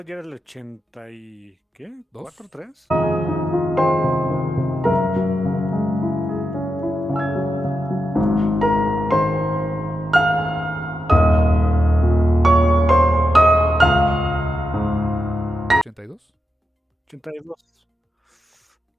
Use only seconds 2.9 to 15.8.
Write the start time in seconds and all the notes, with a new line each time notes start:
Already playing: F2 C3 D#3 C4 F4 G#4 D#5 G#5 A#5 D#6
3.03 G#4
3.28 D#4
3.53 F4
3.77 D#3 C5 G5 C6
4.04 C3
4.30 D#3
4.57 C3
4.84 F#2 A#4 E5 A#5
5.16 F#3
5.45 C#3
5.72 G#3
6.02 E4
6.29 G#4
6.54 C#4
6.83 E4
7.09 C#3 C#5 G#5
7.16 E6 G#6
7.36 F#3
7.65 C#3
7.90 F#3
8.15 G#1 G#2
8.61 A#4 A#5
9.11 D#3 C5 C6
10.13 F5 F6
11.10 D#1 D#2 D#5 D#6
12.03 A#2
12.45 C#5 C#6
12.89 C5 C6
13.35 D#5 D#6
13.80 C#2 F5 F6
14.74 G#2
15.70 A#5 A#6